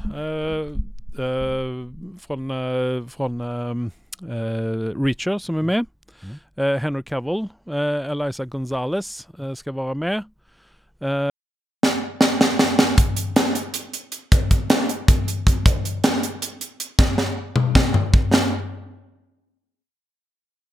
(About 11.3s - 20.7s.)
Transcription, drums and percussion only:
11.83 snare medium
12.21 snare medium
12.41 snare medium
12.59 snare medium
12.79 snare medium
12.98 kick loud
12.98 closed hi-hat medium
13.16 closed hi-hat medium
13.36 snare medium
13.36 closed hi-hat medium
13.55 closed hi-hat medium
13.74 closed hi-hat medium
13.93 closed hi-hat medium
14.12 closed hi-hat medium
14.32 kick loud
14.32 closed hi-hat medium
14.51 kick medium
14.51 closed hi-hat medium
14.70 snare loud
14.70 closed hi-hat medium
14.89 closed hi-hat medium
15.08 kick loud
15.08 closed hi-hat medium
15.28 closed hi-hat medium
15.47 kick medium
15.47 closed hi-hat medium
15.66 kick loud
15.66 closed hi-hat medium
15.85 closed hi-hat medium
16.04 snare medium
16.04 closed hi-hat medium
16.23 closed hi-hat medium
16.42 closed hi-hat medium
16.61 closed hi-hat medium
16.80 closed hi-hat medium
16.99 kick loud
16.99 snare soft
17.18 snare medium
17.56 mid tom medium
17.75 kick medium
17.75 snare medium
17.94 floor tom medium
18.14 kick medium
18.34 snare medium

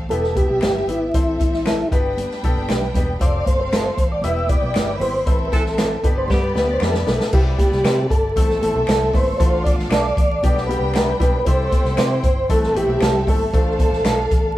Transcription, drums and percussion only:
0.09 closed hi-hat medium
0.09 muted conga soft
0.09 high conga medium
0.09 low conga medium
0.24 snare soft
0.35 kick medium
0.35 closed hi-hat medium
0.35 muted conga soft
0.35 high conga medium
0.49 high conga medium
0.61 finger snap medium
0.61 snare loud
0.61 closed hi-hat medium
0.75 low conga medium
0.88 closed hi-hat medium
0.88 muted conga soft
0.88 high conga medium
0.88 low conga medium
1.14 kick loud
1.14 closed hi-hat medium
1.14 muted conga soft
1.40 kick medium
1.40 closed hi-hat medium
1.40 muted conga soft
1.40 high conga medium
1.53 snare soft
1.66 finger snap loud
1.66 snare loud
1.66 closed hi-hat medium
1.92 kick loud
1.92 closed hi-hat medium
1.92 muted conga soft
1.92 high conga soft
2.18 closed hi-hat medium
2.18 muted conga soft
2.18 high conga medium
2.18 low conga medium
2.31 snare soft
2.43 kick medium
2.43 closed hi-hat medium
2.43 high conga medium
2.57 high conga medium
2.69 finger snap medium
2.69 snare loud
2.69 closed hi-hat medium
2.69 muted conga soft
2.81 low conga medium
2.94 kick medium
2.94 closed hi-hat medium
2.94 muted conga soft
2.94 high conga medium
2.94 low conga medium
3.20 kick loud
3.20 closed hi-hat medium
3.20 muted conga soft
3.46 kick medium
3.46 closed hi-hat medium
3.46 muted conga soft
3.46 high conga medium
3.73 finger snap loud
3.73 snare loud
3.73 closed hi-hat medium
3.97 kick medium
3.97 closed hi-hat medium
3.97 high conga soft
4.22 closed hi-hat medium
4.22 high conga medium
4.22 low conga medium
4.47 kick medium
4.47 closed hi-hat medium
4.47 high conga medium
4.62 high conga medium
4.74 finger snap medium
4.74 snare loud
4.74 closed hi-hat medium
4.74 muted conga soft
4.87 low conga medium
5.00 open hi-hat medium
5.00 high conga medium
5.00 low conga medium
5.27 kick loud
5.27 closed hi-hat medium
5.52 kick medium
5.52 closed hi-hat medium
5.52 muted conga soft
5.52 high conga medium
5.66 snare soft
5.78 finger snap loud
5.78 snare loud
5.78 closed hi-hat medium
5.78 muted conga soft
6.03 kick medium
6.03 closed hi-hat medium
6.03 muted conga soft
6.03 high conga soft
6.28 kick medium
6.28 snare medium
6.28 muted conga soft
6.28 high conga medium
6.28 low conga medium
6.55 snare medium
6.55 muted conga soft
6.55 high conga medium
6.69 high conga medium
6.80 finger snap medium
6.80 snare medium
6.94 snare medium
6.94 low conga medium
7.07 snare loud
7.07 muted conga soft
7.07 high conga medium
7.07 low conga medium
7.20 snare medium
7.33 kick loud
7.33 crash medium
7.33 muted conga soft
7.59 kick medium
7.59 closed hi-hat medium
7.59 muted conga soft
7.59 high conga medium
7.72 snare soft
7.84 finger snap medium
7.84 snare loud
7.84 closed hi-hat medium
7.84 muted conga soft
8.10 kick medium
8.10 closed hi-hat medium
8.10 muted conga soft
8.10 high conga soft
8.36 kick medium
8.36 closed hi-hat medium
8.36 muted conga soft
8.36 high conga medium
8.36 low conga medium
8.50 snare soft
8.62 closed hi-hat medium
8.62 muted conga soft
8.62 high conga medium
8.76 high conga medium
8.87 finger snap medium
8.87 snare loud
8.87 closed hi-hat medium
9.02 low conga medium
9.13 kick medium
9.13 open hi-hat medium
9.13 muted conga soft
9.13 high conga medium
9.13 low conga medium
9.40 kick loud
9.40 closed hi-hat medium
9.40 muted conga soft
9.65 kick medium
9.65 closed hi-hat medium
9.65 muted conga soft
9.65 high conga medium
9.79 snare soft
9.91 finger snap loud
9.91 snare loud
9.91 closed hi-hat medium
9.91 muted conga soft
10.17 kick medium
10.17 closed hi-hat medium
10.17 muted conga soft
10.17 high conga soft
10.43 kick medium
10.43 closed hi-hat medium
10.43 muted conga soft
10.43 high conga medium
10.43 low conga medium
10.57 snare soft
10.69 closed hi-hat medium
10.69 high conga medium
10.82 high conga medium
10.94 finger snap medium
10.94 snare loud
10.94 closed hi-hat medium
11.08 low conga medium
11.20 kick medium
11.20 closed hi-hat medium
11.20 muted conga soft
11.20 high conga medium
11.20 low conga medium
11.46 kick loud
11.46 closed hi-hat medium
11.46 muted conga soft
11.72 kick medium
11.72 closed hi-hat medium
11.72 muted conga soft
11.72 high conga medium
11.85 snare soft
11.97 finger snap loud
11.97 snare loud
11.97 closed hi-hat medium
12.23 kick medium
12.23 closed hi-hat medium
12.23 muted conga soft
12.23 high conga soft
12.49 kick medium
12.49 closed hi-hat medium
12.49 high conga medium
12.49 low conga medium
12.63 snare soft
12.75 closed hi-hat medium
12.75 muted conga soft
12.75 high conga medium
12.90 high conga medium
13.00 finger snap medium
13.00 snare loud
13.00 closed hi-hat medium
13.00 muted conga soft
13.14 low conga medium
13.27 kick medium
13.27 open hi-hat medium
13.27 muted conga soft
13.27 high conga medium
13.27 low conga medium
13.54 kick loud
13.54 closed hi-hat medium
13.54 muted conga soft
13.79 kick medium
13.79 closed hi-hat medium
13.79 muted conga soft
13.79 high conga medium
13.93 snare soft
14.05 finger snap loud
14.05 snare loud
14.05 closed hi-hat medium
14.30 kick medium
14.30 closed hi-hat medium
14.30 muted conga soft
14.30 high conga soft

